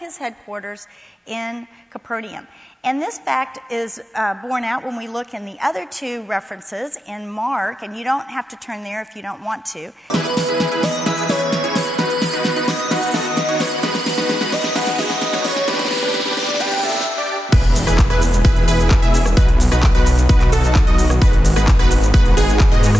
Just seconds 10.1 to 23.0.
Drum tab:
CC |--------------------------------|--------------------------------|--------------------------------|--------------------------------|
HH |x-x-o-x-x-x-o-x-x-x-o-x-x-x-o-x-|x-x-o-x-x-x-o-x-x-x-o-x-x-x-o-x-|x-x-o-x-x-x-o-x-x-x-o-x-x-x-o---|x-x-o-x-x-x-o-x-x-x-o-x---------|
SH |--------------------------------|--------------------------------|--------------------------------|--------------------------------|
CP |--------------------------------|--------------------------------|--------------------------------|--------------------------------|
SD |o---o---o---o---o---o---o---o---|o---o---o---o---o---o---o---o---|o-o-o-o-o-o-o-o-o-o-o-o-o-o-o-o-|oooooooooooooooooooooooo--------|
BD |--------------------------------|--------------------------------|--------------------------------|--------------------------------|

CC |x-------------------------------|--------------------------------|--------------------------------|
HH |x-x-o-x-x-x-o-x-x-x-o-x-x-x-o-x-|x-x-o-x-x-x-o-x-x-x-o-x-x-x-o-x-|x-x-o-x-x-x-o-x-x-x-o-x-x-x-o-x-|
SH |x---x-x-x---x-x-x---x-x-x---x-x-|x---x-x-x---x-x-x---x-x-x---x-x-|x---x-x-x---x-x-x---x-x-x---x-x-|
CP |--------x---------------x-------|--------x---------x-----x-------|--------x---------------x-------|
SD |------r---r-------------------r-|------r-----------------------r-|------r---r-------------------r-|
BD |o-------o-------o-------o-------|o-------o-------o-------o-------|o-------o-------o-------o-------|